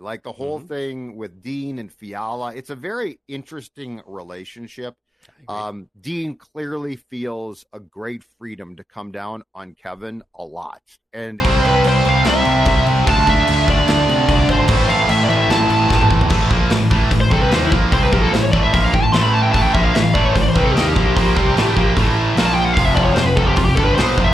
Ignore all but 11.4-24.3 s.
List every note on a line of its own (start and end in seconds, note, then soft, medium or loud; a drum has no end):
11.40 11.67 C5 medium
11.44 11.60 C2 loud
11.44 12.05 C3 loud
11.44 12.05 G3 loud
11.44 12.04 C4 loud
11.44 12.03 E4 loud
11.44 kick loud
11.44 crash medium
11.65 11.80 C2 loud
11.65 11.87 B4 medium
11.65 crash medium
11.84 12.01 C2 loud
11.84 12.07 C5 loud
11.84 crash medium
12.04 12.21 C2 loud
12.04 12.66 C3 medium
12.04 12.66 G3 medium
12.04 12.65 C4 loud
12.04 13.05 E4 medium
12.04 crash medium
12.09 12.26 F5 medium
12.25 12.41 C2 loud
12.25 snare loud
12.25 crash medium
12.29 12.84 E5 medium
12.45 12.62 C2 loud
12.45 crash medium
12.65 12.82 C2 loud
12.65 13.06 C3 medium
12.65 13.07 G3 medium
12.65 kick loud
12.65 crash medium
12.70 13.07 C4 loud
12.86 13.02 C2 medium
12.86 crash medium
13.07 13.23 D2 loud
13.07 13.67 D3 loud
13.07 13.69 A3 loud
13.07 13.67 D4 loud
13.07 13.66 F4 loud
13.07 13.29 A5 loud
13.07 kick loud
13.07 crash medium
13.27 13.43 D2 medium
13.27 13.69 E5 loud
13.27 kick medium
13.27 crash medium
13.47 13.79 D2 medium
13.47 crash medium
13.67 14.28 D3 medium
13.67 14.30 A3 medium
13.67 14.27 D4 loud
13.67 14.67 F4 medium
13.67 14.45 D5 medium
13.67 kick medium
13.67 crash medium
13.88 14.04 D2 loud
13.88 snare loud
13.88 crash medium
14.09 14.24 C3 medium
14.09 crash medium
14.28 14.44 C2 loud
14.28 14.68 D3 medium
14.28 14.70 A3 medium
14.28 14.69 D4 medium
14.28 kick medium
14.28 crash medium
14.49 14.64 G#1 medium
14.49 14.91 C5 medium
14.49 kick medium
14.49 crash medium
14.68 14.84 A1 loud
14.68 15.28 A2 loud
14.68 15.29 E3 medium
14.68 15.29 A3 loud
14.68 15.29 C4 loud
14.68 15.27 E4 medium
14.68 kick loud
14.68 crash medium
14.88 15.04 A1 medium
14.88 15.10 F5 medium
14.88 crash medium
15.09 15.24 A1 medium
15.09 15.24 E5 medium
15.09 crash medium
15.24 15.29 D5 medium
15.28 15.44 A1 medium
15.28 15.90 E3 medium
15.28 15.89 A3 loud
15.28 16.29 C4 medium
15.28 16.29 E4 medium
15.28 15.50 E5 medium
15.28 crash medium
15.33 15.88 A2 medium
15.48 15.64 A1 loud
15.48 16.07 A5 medium
15.48 snare loud
15.48 crash medium
15.70 15.85 A1 medium
15.70 crash medium
15.90 16.06 A1 loud
15.90 16.28 A2 medium
15.90 16.29 E3 medium
15.90 16.29 A3 medium
15.90 kick medium
15.90 snare medium
16.01 mid tom medium
16.11 16.26 A1 medium
16.11 kick medium
16.21 floor tom loud
16.29 16.49 A1 medium
16.29 16.49 A2 loud
16.29 16.50 E3 medium
16.29 16.50 A3 loud
16.29 kick loud
16.29 crash loud
16.51 16.69 A#1 medium
16.51 16.70 A#2 medium
16.51 16.70 F3 loud
16.51 16.71 A#3 loud
16.51 kick loud
16.70 16.90 A1 medium
16.70 16.87 A2 medium
16.70 16.87 E3 medium
16.70 snare loud
16.70 open hi-hat medium
16.91 17.10 A1 medium
16.91 17.10 A2 loud
16.91 17.11 E3 loud
16.91 17.11 A3 loud
16.91 kick loud
17.11 17.30 A1 medium
17.11 17.27 A2 medium
17.11 17.28 E3 medium
17.11 kick medium
17.11 open hi-hat medium
17.20 17.31 C5 medium
17.31 17.50 C2 medium
17.31 17.51 C3 medium
17.31 17.51 G3 medium
17.31 17.52 C4 loud
17.31 17.42 A4 medium
17.31 kick loud
17.43 17.55 B4 medium
17.51 17.70 D#2 loud
17.51 17.71 D#3 medium
17.51 17.71 A#3 medium
17.51 17.72 D#4 medium
17.51 17.63 C5 medium
17.51 snare loud
17.51 open hi-hat medium
17.65 17.70 E4 medium
17.71 17.90 A#1 medium
17.71 17.91 A#2 medium
17.71 17.92 F3 loud
17.71 17.92 A#3 loud
17.71 kick loud
17.92 18.11 C2 loud
17.92 18.12 C3 loud
17.92 18.12 G3 loud
17.92 18.12 C4 loud
17.92 18.03 C5 medium
17.92 kick loud
17.92 open hi-hat medium
18.03 18.12 B4 medium
18.12 18.31 A#1 loud
18.12 18.32 A#2 medium
18.12 18.32 F3 medium
18.12 18.33 A#3 loud
18.12 18.22 G4 medium
18.12 kick loud
18.22 18.32 A4 medium
18.32 18.51 A1 medium
18.32 18.49 A2 medium
18.32 18.49 E3 medium
18.32 18.42 C5 medium
18.32 snare loud
18.32 open hi-hat medium
18.42 18.51 C#5 medium
18.52 18.72 A1 medium
18.52 18.73 A2 loud
18.52 18.73 E3 loud
18.52 18.73 A3 loud
18.52 18.62 D5 medium
18.52 kick loud
18.63 18.72 E5 medium
18.73 18.92 A#1 medium
18.73 18.92 A#2 medium
18.73 18.93 F3 loud
18.73 18.93 A#3 medium
18.73 18.84 E5 medium
18.73 kick loud
18.73 open hi-hat soft
18.84 18.94 F5 medium
18.93 19.12 A1 medium
18.93 19.09 A2 medium
18.93 19.10 E3 medium
18.93 19.03 G5 medium
18.93 kick medium
19.03 19.13 A5 medium
19.12 19.51 A1 medium
19.12 19.52 A2 medium
19.12 19.52 E3 loud
19.12 19.52 A3 loud
19.12 19.22 C6 loud
19.12 snare loud
19.12 open hi-hat medium
19.23 19.33 B5 loud
19.33 19.42 A5 medium
19.43 19.52 G5 medium
19.52 19.73 A1 medium
19.52 19.73 A2 medium
19.52 19.73 E3 loud
19.52 19.73 A3 loud
19.52 19.62 A5 medium
19.52 kick loud
19.52 open hi-hat medium
19.62 19.73 G5 medium
19.73 19.93 A#1 loud
19.73 19.93 A#2 medium
19.73 19.94 F3 loud
19.73 19.94 A#3 loud
19.73 19.84 E5 medium
19.73 kick loud
19.84 19.94 F5 medium
19.94 20.14 A1 medium
19.94 20.10 A2 medium
19.94 20.11 E3 medium
19.94 20.04 E5 medium
19.94 snare loud
19.94 open hi-hat medium
20.04 20.14 F5 medium
20.14 20.34 A1 loud
20.14 20.35 A2 loud
20.14 20.35 E3 loud
20.14 20.35 A3 loud
20.14 20.24 D5 medium
20.14 kick loud
20.25 20.33 C#5 medium
20.34 20.54 A1 medium
20.34 20.52 A2 medium
20.34 20.52 E3 medium
20.34 20.41 C5 medium
20.34 kick medium
20.34 open hi-hat medium
20.42 20.48 D5 loud
20.49 20.56 C5 medium
20.56 20.74 C2 medium
20.56 20.75 C3 medium
20.56 20.76 G3 loud
20.56 20.76 C4 loud
20.56 20.65 B4 medium
20.56 kick loud
20.64 20.72 A4 medium
20.73 20.94 D#2 medium
20.73 20.96 D#3 medium
20.73 21.91 G4 medium
20.77 20.96 A#3 loud
20.77 20.96 D#4 loud
20.77 snare loud
20.77 open hi-hat medium
20.96 21.15 A#1 medium
20.96 21.15 A#2 medium
20.96 21.16 F3 loud
20.96 21.16 A#3 loud
20.96 kick loud
21.17 21.35 A#1 medium
21.17 21.36 A#2 medium
21.17 21.36 F3 loud
21.17 21.36 A#3 loud
21.17 kick loud
21.17 open hi-hat medium
21.36 21.55 C2 loud
21.36 21.56 C3 medium
21.36 21.56 G3 loud
21.36 21.56 C4 medium
21.36 kick loud
21.56 21.75 A1 medium
21.56 21.76 A2 medium
21.56 21.76 E3 loud
21.56 21.76 A3 loud
21.56 snare loud
21.56 open hi-hat medium
21.77 21.95 A#1 medium
21.77 21.96 A#2 loud
21.77 21.96 F3 loud
21.77 21.96 A#3 loud
21.77 kick loud
21.97 22.34 A1 medium
21.97 22.36 A2 medium
21.97 22.37 E3 loud
21.97 22.37 A3 loud
21.97 kick loud
21.97 open hi-hat medium
22.36 22.74 A#1 medium
22.36 22.78 A#2 medium
22.36 22.77 F3 medium
22.36 22.78 A#3 loud
22.36 snare loud
22.36 open hi-hat medium
22.46 22.54 A5 loud
22.54 22.65 G5 loud
22.65 22.76 F#5 medium
22.73 22.96 F1 loud
22.73 22.85 F5 medium
22.73 kick loud
22.73 open hi-hat medium
22.79 22.96 F2 loud
22.79 22.97 C3 loud
22.79 22.97 F3 loud
22.85 22.95 E5 medium
22.95 23.15 F1 loud
22.95 23.16 F2 medium
22.95 23.17 C3 medium
22.95 23.17 F3 loud
22.95 23.03 D5 loud
22.95 kick loud
23.04 23.15 C#5 medium
23.15 23.35 F1 medium
23.15 23.33 F2 medium
23.15 23.34 C3 medium
23.15 23.26 C5 medium
23.15 snare loud
23.15 open hi-hat medium
23.26 23.36 B4 medium
23.37 23.56 F1 medium
23.37 23.57 F2 medium
23.37 23.57 C3 loud
23.37 23.58 F3 loud
23.37 23.47 A4 medium
23.37 kick loud
23.47 23.57 G4 medium
23.56 23.76 F1 medium
23.56 23.74 F2 medium
23.56 23.74 C3 medium
23.56 23.65 F4 medium
23.56 kick loud
23.56 open hi-hat medium
23.65 23.76 G4 medium
23.76 23.96 G1 medium
23.76 23.98 G2 medium
23.76 23.97 D3 loud
23.76 23.98 G3 loud
23.76 23.85 A4 loud
23.76 kick loud
23.85 23.95 B4 medium
23.95 24.16 B1 medium
23.95 24.18 B2 medium
23.95 24.18 F#3 medium
23.95 24.24 C5 medium
23.95 snare loud
23.95 open hi-hat medium
23.99 24.18 B3 loud
24.17 24.33 F1 loud
24.17 24.33 F2 loud
24.17 24.33 C3 loud
24.17 24.33 F3 loud
24.17 kick loud
24.24 24.33 E5 medium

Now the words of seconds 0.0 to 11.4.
Like the whole thing with Dean and Fiala, it's a very interesting relationship. Um, Dean clearly feels a great freedom to come down on Kevin a lot, and